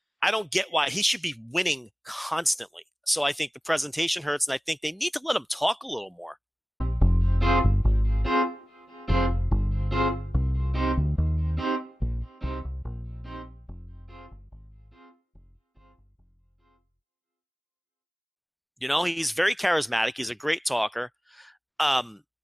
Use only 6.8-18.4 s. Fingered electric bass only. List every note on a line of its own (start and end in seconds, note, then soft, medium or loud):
6.80 6.97 A#1 loud
7.01 7.61 F1 loud
7.64 7.83 G1 medium
7.85 8.24 G#1 medium
9.10 9.49 F1 medium
9.51 10.31 G1 loud
10.35 10.94 C2 loud
10.97 11.16 D2 medium
11.18 11.57 D#2 loud
12.02 12.21 A#1 medium
12.43 12.63 C2 medium
12.65 12.84 C2 medium
12.85 13.64 A#1 medium
13.69 14.28 F1 loud
14.31 14.50 G1 medium
14.52 14.91 G#1 medium
15.35 15.55 F1 loud
15.76 15.96 G1 loud
15.98 16.17 G1 medium
16.18 16.98 F1 medium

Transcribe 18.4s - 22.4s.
You know, he's very charismatic. He's a great talker. Um,